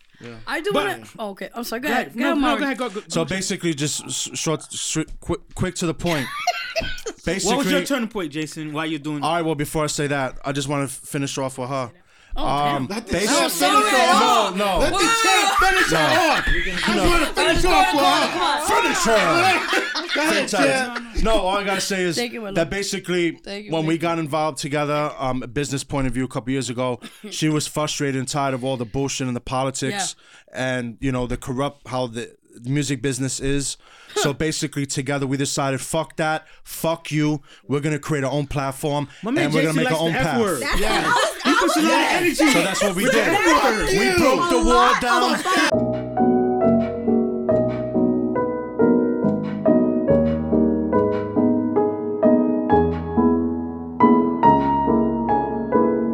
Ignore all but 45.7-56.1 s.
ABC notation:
X:1
M:2/4
L:1/8
Q:1/4=69
K:B
V:1 name="Upright piano"
d f e2 | d2 B A | B d c2 | B2 G d |
[K:Elyd] g3 b | a2 g B |]
V:2 name="Upright piano"
B,,, [F,B,F] F,,, [G,A,F] | B,,, [F,B,D]2 [F,B,D] | G,,, [F,B,D] D,, [=G,A,D] | G,, [G,B,D]2 [G,B,D] |
[K:Elyd] E,, [G,B,E]2 [G,B,E] | C,, [G,A,E]2 [G,A,E] |]